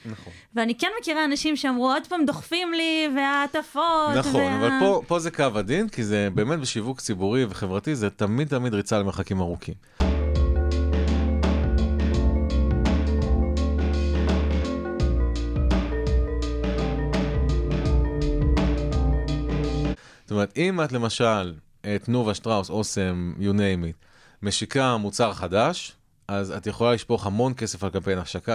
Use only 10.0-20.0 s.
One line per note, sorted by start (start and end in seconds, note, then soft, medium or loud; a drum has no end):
10.00 12.47 D2 medium
10.00 10.35 C4 medium
10.00 10.56 F4 medium
10.00 10.92 A4 medium
10.00 snare loud
10.00 closed hi-hat medium
10.00 darbuka tek medium
10.20 10.35 C5 medium
10.35 10.54 C4 medium
10.35 kick medium
10.35 closed hi-hat medium
10.56 10.65 F4 medium
10.71 10.83 C4 medium
10.71 closed hi-hat medium
10.92 11.06 A4 medium
10.92 snare soft
11.05 11.74 F3 medium
11.05 11.75 A3 medium
11.05 11.26 C4 medium
11.05 snare soft
11.05 closed hi-hat medium
11.09 11.76 C4 medium
11.28 11.42 C5 medium
11.43 11.62 C4 medium
11.43 snare loud
11.43 closed hi-hat medium
11.43 darbuka tek medium
11.63 11.72 F4 medium
11.63 kick medium
11.77 12.10 F3 medium
11.77 12.11 A3 medium
11.77 11.90 C4 medium
11.77 closed hi-hat medium
11.81 12.12 F4 medium
11.99 12.13 A4 medium
11.99 snare soft
12.11 13.17 F3 medium
12.11 13.18 A3 medium
12.11 12.33 C4 medium
12.11 kick medium
12.11 closed hi-hat medium
12.19 13.21 D4 medium
12.35 12.50 C5 medium
12.50 12.82 C2 medium
12.50 12.69 C4 medium
12.50 closed hi-hat medium
12.71 12.79 F4 medium
12.71 kick medium
12.85 14.62 D2 medium
12.85 12.98 C4 medium
12.85 snare loud
12.85 closed hi-hat medium
12.85 darbuka tek medium
13.07 13.20 A4 medium
13.07 closed hi-hat soft
13.18 14.97 F3 medium
13.18 14.99 A3 medium
13.18 13.40 C4 medium
13.18 kick medium
13.18 closed hi-hat medium
13.26 15.01 C4 medium
13.42 13.57 C5 medium
13.57 13.76 C4 medium
13.57 closed hi-hat medium
13.78 13.87 F4 medium
13.78 snare soft
13.93 14.05 C4 medium
13.93 open hi-hat medium
14.13 14.27 A4 medium
14.13 snare soft
14.27 14.47 C4 medium
14.27 snare loud
14.27 closed hi-hat medium
14.27 darbuka tek medium
14.50 14.64 C5 medium
14.50 snare soft
14.64 14.83 C4 loud
14.64 closed hi-hat medium
14.85 14.94 F4 medium
15.00 18.19 A#1 medium
15.00 15.12 D4 medium
15.00 kick loud
15.00 closed hi-hat medium
15.20 15.34 A#4 medium
15.35 15.54 D4 medium
15.35 closed hi-hat medium
15.56 15.71 D5 medium
15.56 kick medium
15.71 15.90 D4 medium
15.71 snare loud
15.71 closed hi-hat medium
15.71 darbuka tek medium
15.92 16.01 A4 medium
16.07 16.19 D4 medium
16.07 kick medium
16.07 closed hi-hat medium
16.27 16.41 A#4 medium
16.42 16.61 D4 medium
16.42 closed hi-hat medium
16.63 16.78 D5 medium
16.63 snare medium
16.77 17.46 D3 medium
16.77 16.97 D4 medium
16.77 snare soft
16.77 closed hi-hat medium
16.81 17.48 C4 loud
16.98 17.08 A4 medium
17.13 17.26 D4 medium
17.13 snare loud
17.13 closed hi-hat medium
17.13 darbuka tek medium
17.34 17.48 A#4 medium
17.34 kick medium
17.48 17.80 D3 medium
17.48 17.68 D4 medium
17.48 17.83 F4 medium
17.48 closed hi-hat medium
17.70 17.85 D5 medium
17.70 snare soft
17.81 18.87 D3 medium
17.81 18.04 D4 loud
17.85 kick loud
17.85 closed hi-hat medium
17.90 18.91 D4 medium
18.04 18.14 A4 medium
18.20 18.53 F1 medium
18.20 18.33 D4 medium
18.20 closed hi-hat medium
18.41 18.55 A#4 medium
18.41 kick loud
18.57 19.96 A#1 medium
18.57 18.76 D4 medium
18.57 snare loud
18.57 closed hi-hat medium
18.57 darbuka tek medium
18.77 18.92 D5 medium
18.77 closed hi-hat soft
18.91 19.59 D3 medium
18.91 19.62 C4 medium
18.91 19.11 D4 medium
18.91 kick medium
18.91 closed hi-hat medium
19.13 19.22 A4 medium
19.28 19.40 D4 medium
19.28 closed hi-hat medium
19.49 19.63 A#4 medium
19.49 snare soft
19.60 19.96 D3 medium
19.60 open hi-hat medium
19.64 19.83 D4 medium
19.68 19.96 C4 medium
19.85 19.96 D5 medium
19.85 snare soft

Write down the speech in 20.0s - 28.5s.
זאת אומרת, אם את למשל, תנובה, שטראוס, אוסם, you name it, משיקה מוצר חדש, אז את יכולה לשפוך המון כסף על קמפיין השקה,